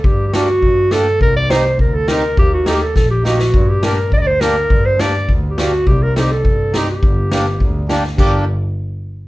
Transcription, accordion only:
\new Staff \with { instrumentName = "Accordion" } { \time 2/4 \key g \minor \tempo 4 = 103 r8 <bes d' g'>16 r8. <bes d' g'>16 r16 | r8 <c' ees' g'>16 r8. <c' ees' g'>16 r16 | r8 <bes ees' g'>16 r8. <bes ees' g'>16 r16 | r8 <bes d' g'>16 r8. <bes d' g'>16 r16 |
r8 <bes d' g'>16 r8. <bes d' g'>16 r16 | r8 <c' ees' g'>16 r8. <c' ees' g'>16 r16 | r8 <bes d' g'>16 r8. <bes d' g'>16 r16 | <bes d' g'>8 r4. | }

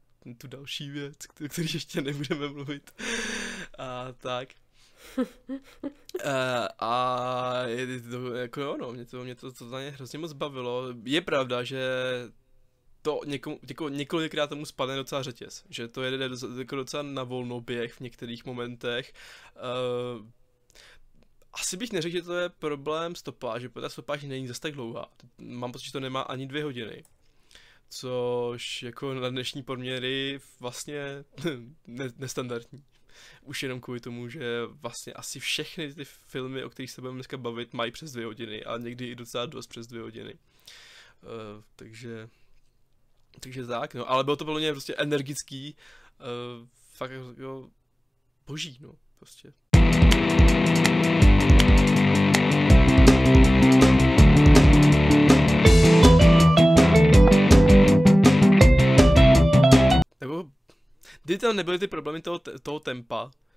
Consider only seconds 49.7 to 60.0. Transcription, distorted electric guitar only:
\new Staff \with { instrumentName = "Distorted electric guitar" } { \time 4/4 \key e \minor \tempo 4 = 162 <e g b e'>8 <g b e'>8 <e g b e'>4 <e g b e'>8 <g b e'>8 <e g b e'>8 <g b e'>8 | <g, d g b d'>8 <g b d'>8 <d g b d'>4 <g, d g b d'>8 <g b d'>8 <d g b d'>8 <g b d'>8 | <c g c' e'>8 <g c' e'>8 <c g c' e'>4 <c g c' e'>8 <g c' e'>8 <c g c' e'>8 <g c' e'>8 | <d fis a d'>8 <fis a d'>8 <d fis a d'>4 <d fis a d'>8 <fis a d'>8 <d fis a d'>8 <fis a d'>8 |
r8 <e g b e'>8 r8 <e g b e'>8 r4 <e g b e'>8 r8 | r8 <d g b d'>8 r8 <d g b d'>8 r4 <d g b d'>8 r8 | r8 <c g c' e'>8 r8 <c g c' e'>8 r4 <c g c' e'>8 r8 | }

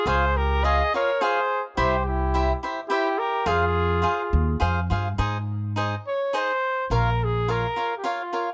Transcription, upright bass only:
\new Staff \with { instrumentName = "Upright bass" } { \clef bass \time 3/4 \key f \minor \tempo 4 = 105 des,2 r4 | c,2 r4 | f,4. ees,8 f,8 g,8 | \key aes \major aes,2 r4 |
bes,,2 r4 | }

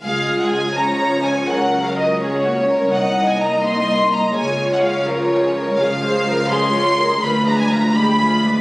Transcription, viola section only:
\new Staff \with { instrumentName = "Viola section" } { \time 6/8 \key des \major \tempo 4. = 84 << { f'4. des'4.~ | des'4. des'4. | ees'2. | f'4. f'4. |
\key des \lydian f'8 aes'8 f'8 aes'8 f'8 aes'8 | f'8 d'8 f'8 d'8 f'8 d'8 | } \\ { aes4. f4. | ges4. aes8 bes8 bes8~ | bes2. | aes4. f4. |
f8 aes8 f8 aes8 f8 aes8 | f8 aes8 f8 aes8 f8 aes8 | } >> }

